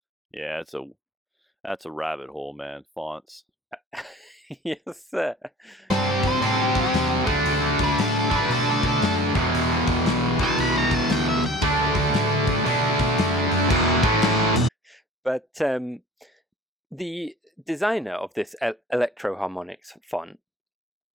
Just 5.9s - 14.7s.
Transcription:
Already playing: C3 G3 C4
5.90 G2 A4, snare, open hi-hat
6.11 G4
6.23 C5, kick, open hi-hat
6.41 A2 C3 G3 C4, open hi-hat
6.46 A4
6.62 G4
6.75 kick, open hi-hat
6.81 G4
6.93 E2, snare, open hi-hat
7.25 D2 D3 A3 D4, kick, open hi-hat
7.44 D2, open hi-hat
7.79 D2, kick, open hi-hat
7.84 B4
7.98 A2 A4, snare, open hi-hat
8.19 A4
8.30 D3 A3 D4, kick, open hi-hat
8.35 B4
8.49 B2, open hi-hat
8.53 A4
8.71 A4
8.83 B2, kick, open hi-hat
8.88 A4
9.02 F#2, snare, open hi-hat
9.34 E1 E2 B2 E3, kick, open hi-hat
9.53 E1, open hi-hat
9.87 E1, kick, open hi-hat
10.05 B1, snare, open hi-hat
10.39 E2 B2 E3, kick, open hi-hat
10.44 A5
10.57 C2 B5, open hi-hat
10.78 A#5
10.91 A5, kick, open hi-hat
11.10 D2 G5, snare, open hi-hat
11.28 E5
11.43 G5, open hi-hat
11.62 D2 D3 A3 D4, kick, open hi-hat
11.95 D2, kick, open hi-hat
12.13 A2, snare, open hi-hat
12.47 kick, open hi-hat
12.64 B2 D3 A3 D4, open hi-hat
12.99 B2, kick, open hi-hat
13.18 F#2, snare, open hi-hat
13.51 F#2, open hi-hat
13.69 E1 E2 B2 E3, kick, crash
14.03 A1 A2 E3 A3, kick, crash
14.22 snare, crash
14.54 E1 E2 B2, crash

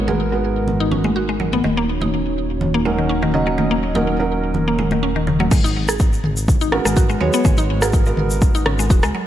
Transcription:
Already playing: G#1 G#3 B3 D#4 F#4 A#4
0.08 G#3 B3 F#4 G#4 A#4, high conga, low conga
0.32 G#3 B3 F#4 A#4
0.68 low conga
0.80 D#4
0.91 C#4, low conga
1.04 G#3, high conga
1.16 F#4
1.29 G#3
1.40 F#3, low conga
1.53 B3, high conga
1.64 D#1 D#3 A#3 C#4 D#4 F#4 C#5, high conga
1.77 A#3
2.01 D#4, high conga, low conga
2.61 low conga
2.74 A#3
2.85 F#3 G#3 C#4 D#4 A#4, high conga
2.98 D#3
3.09 C#4
3.22 D#3, high conga
3.34 C#3 F#3 C#4 D#4 D#5
3.47 F#3
3.58 D#3, high conga
3.71 A#3
3.95 F#3 C#4 D#4 A#4, high conga, low conga
4.19 F#3 C#4 D#4 A#4
4.54 high conga, low conga
4.68 A#3
4.79 G#3, low conga
4.91 D#3, high conga
5.03 C#4
5.16 D#3
5.27 C#3, low conga
5.40 F#3, high conga
5.51 G#1 G#3, kick, mid tom, crash, shaker
5.64 D#4, shaker
5.88 G#4, cross-stick, shaker
5.99 kick, shaker
6.13 shaker
6.24 G#1, mid tom
6.37 shaker
6.48 kick, mid tom, shaker
6.61 D#4, shaker
6.72 G#3 B3 C#4 F#4 A#4, cross-stick
6.85 G#1 G#3, cross-stick, shaker
6.96 F#4, kick, shaker
7.09 G#3, shaker
7.21 D#2 F#3 G#3 B3 F#4 C#5
7.33 B3, shaker
7.45 G#1 G#3, kick, mid tom, shaker
7.57 D#4, shaker
7.82 G#3 B3 F#4 G#4 A#4, cross-stick, shaker
7.93 kick, shaker
8.06 G#3 B3 F#4 A#4, shaker
8.17 G#1, mid tom
8.30 shaker
8.42 kick, shaker
8.55 D#4, shaker
8.66 C#4, cross-stick, mid tom
8.79 G#3, shaker
8.90 D#1 F#4, kick, shaker
9.03 C#2 G#3, cross-stick, shaker
9.15 F#3

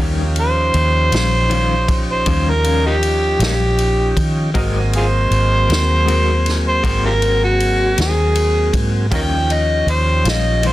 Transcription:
Already playing: D#3 F3 C#4 D#4 G4
0.00 D#2 G3 C#4 F4 G4 A#4 F5
0.36 ride
0.40 C5
0.74 D#2, ride
1.12 A#1 G3 C#4 F4, snare, ride
1.49 D#3 G3 C#4 F4, ride
1.88 kick, ride
2.12 C5
2.26 D#2 D#3 G3 C#4 F4, kick, ride
2.49 A#4
2.64 G3 C#4 F4, ride
2.86 A#3 D#4 G4
3.03 ride
3.39 A#1 G3 C#4 F4, snare, ride
3.45 A#3 D#4 G4
3.78 ride
4.17 D#3, kick, ride
4.54 G#1 F#3 G#3 A#3 C4 F#4 G#4 A#4 C5 D#5, kick, ride
4.93 F4 G#4 C5, ride
5.31 G#1, ride
5.67 D#2 C4 F#4 A#4, ride
5.72 snare
6.06 G#3 C4 F#4 A#4, ride
6.46 snare, ride
6.69 C5
6.83 G#1 G#3 C4 F#4 A#4, kick, ride
7.06 F4 G4 A#4
7.22 C4 F#4 A#4, ride
7.44 F#4
7.60 ride
7.98 D#2 C4 F#4 G#4 A#4, snare, ride
8.35 ride
8.73 G#2, kick, ride
9.11 D#2 D#3 F3 G3 C#4 D#4 F4 G4 A#4, kick, ride
9.15 A#4 D#5 G5
9.50 D#5, ride
9.87 D#2, ride
9.91 C5
10.24 A#1 G3 C#4 F4, snare, ride
10.29 D#5
10.63 D#3 G3 C#4 F4, ride
10.67 C5

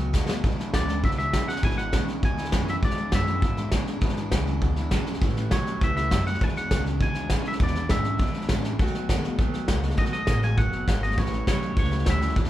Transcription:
Already playing: B2 F#3
0.00 A3 B3 F#4
0.13 D#2 B2 D#3 G#3 A3 B3 F#4, kick, snare, hi-hat pedal
0.29 A3 B3 F#4, snare
0.44 B1 E2 B2 E3 G#3 D4 E4, kick, snare
0.52 snare
0.58 E3 G#3 D4 E4, snare
0.74 D2 E2 B2 C#3 E3 G#3 D4 E4 D5, kick, snare, hi-hat pedal
0.89 E3 G#3 D4 E4, snare
1.03 C#2 E2 B2 E3 G#3 D4 E4 E5, kick, snare
1.11 snare
1.18 E3 G#3 D4 E4 E5, snare
1.33 B1 E2 B2 C#3 E3 G#3 D4 E4, kick, snare, hi-hat pedal
1.48 E3 G#3 D4 E4 F#5, snare
1.56 snare
1.63 G#1 E2 B2 E3 G#3 D4 E4 G#5, kick, snare
1.71 snare
1.78 E3 G#3 D4 E4 F#5, snare
1.92 B1 E2 B2 C#3 E3 G#3 D4 E4, kick, snare, hi-hat pedal
2.07 E3 G#3 D4 E4, snare
2.23 D2 E2 B2 E3 G#3 D4 E4 G#5, kick, snare
2.37 E3 G#3 D4 E4, snare
2.45 snare
2.52 E2 F#2 B2 C#3 E3 G#3 D4 E4, kick, snare, hi-hat pedal
2.68 E3 G#3 D4 E4 E5, snare
2.82 E2 B2 E3 G#3 D4 E4 D5, kick, snare
2.90 snare
2.97 E3 G#3 D4 E4, snare
3.12 E2 F#2 B2 C#3 E3 G#3 D4 E4 E5, kick, snare, hi-hat pedal
3.27 E3 G#3 D4 E4, snare
3.42 E2 G#2 B2 E3 G#3 D4 E4, kick, snare
3.57 E3 G#3 D4 E4, snare
3.71 E2 B2 C#3 E3 G#3 D4 E4, kick, snare, hi-hat pedal
3.87 E3 G#3 D4 E4, snare
4.01 E2 G#2 B2 E3 G#3 D4 E4, kick, snare
4.09 snare
4.17 E3 G#3 D4 E4, snare
4.31 C#2 E2 B2 C#3 E3 G#3 D4 E4, kick, snare, hi-hat pedal
4.47 E3 G#3 D4 E4, snare
4.62 D2 E2 B2 E3 G#3 D4 E4, kick, snare
4.76 E3 G#3 D4 E4, snare
4.91 B1 E2 B2 C#3 E3 G#3 D4 E4, kick, snare, hi-hat pedal
5.06 E3 G#3 D4 E4, snare
5.14 snare
5.21 A1 A2 E3 G3 C#4 E4, kick, snare
5.29 snare
5.37 G3 C#4 E4, snare
5.51 B1 A2 E3 F#3 G3 C#4 E4 C#5, kick, snare, hi-hat pedal
5.66 G3 C#4 E4, snare
5.81 C#2 A2 E3 G3 C#4 E4 E5, kick, snare
5.96 G3 C#4 E4 E5, snare
6.10 F#2 A2 E3 F#3 G3 C#4 E4, kick, snare, hi-hat pedal
6.26 G3 C#4 E4 F#5, snare
6.34 snare
6.40 E2 B2 E3 G#3 D4 E4 G#5, kick, snare
6.49 snare
6.56 E3 G#3 D4 E4 F#5, snare
6.71 C#2 E2 B2 C#3 E3 G#3 D4 E4, kick, snare, hi-hat pedal
6.86 E3 G#3 D4 E4, snare
7.00 D2 E2 B2 E3 G#3 D4 E4 G#5, kick, snare
7.15 E3 G#3 D4 E4, snare
7.30 B1 E2 B2 C#3 E3 G#3 D4 E4, kick, snare, hi-hat pedal
7.45 E3 G#3 D4 E4 E5, snare
7.52 snare
7.59 E2 B2 E3 G#3 D4 E4, kick, snare
7.63 D5, snare
7.75 E3 G#3 D4 E4, snare
7.89 E2 G#2 B2 C#3 E3 G#3 D4 E4 E5, kick, snare, hi-hat pedal
8.04 E3 G#3 D4 E4, snare
8.19 E2 B2 E3 G#3 D4 E4, kick, snare
8.26 snare
8.34 E3 G#3 D4 E4, snare
8.41 snare
8.49 E2 A2 B2 C#3 E3 G#3 D4 E4, kick, snare, hi-hat pedal
8.64 E3 G#3 D4 E4, snare
8.79 B2 D#3 F#3 A3 B3 F#4, kick, snare
8.87 snare
8.94 A3 B3 F#4, snare
9.09 F#2 B2 D#3 G#3 A3 B3 F#4, kick, snare, hi-hat pedal
9.24 A3 B3 F#4, muted upright bass stroke, snare
9.38 D#2 B2 D#3 F#3 A3 B3, kick, snare
9.43 F#4
9.54 A3 B3 F#4, muted upright bass stroke, snare
9.68 C#2 B2 D#3 G#3 A3 B3 F#4, kick, snare, hi-hat pedal
9.83 A3 B3 F#4, snare
9.90 snare
9.97 B1 B2 D#3 F#3 A3 B3 F#4 D#5, kick, snare
10.05 snare
10.13 A3 B3 F#4 D#5, snare
10.27 A1 B2 D#3 G#3 A3 B3 F#4, kick, snare, hi-hat pedal
10.42 A3 B3 F#4 G#5, snare
10.58 F#1 B2 D#3 F#3 A3 B3 F#4 F#5, kick, snare
10.72 A3 B3 F#4, snare
10.88 G#1 B2 D#3 G#3 A3 B3 F#4, kick, snare, hi-hat pedal
11.03 A3 B3 F#4 D#5, snare
11.11 snare
11.18 A1 A2 E3 G3 C#4 E4 C#5, kick, snare
11.26 snare
11.33 G3 C#4 E4, snare
11.47 B1 A2 E3 F#3 G3 C#4 E4 C#5, kick, snare, hi-hat pedal
11.62 G3 C#4 E4, snare
11.76 C#2 A2 E3 G3 C#4 E4 C#5, kick, snare
11.85 snare
11.91 G3 C#4 E4, snare
11.99 snare
12.06 D2 A2 E3 F#3 G3 C#4 E4 E5, kick, snare, hi-hat pedal
12.21 G3 C#4 E4, snare
12.29 snare
12.36 E2 B2 E3 G#3 D4 E4, kick, snare
12.44 snare

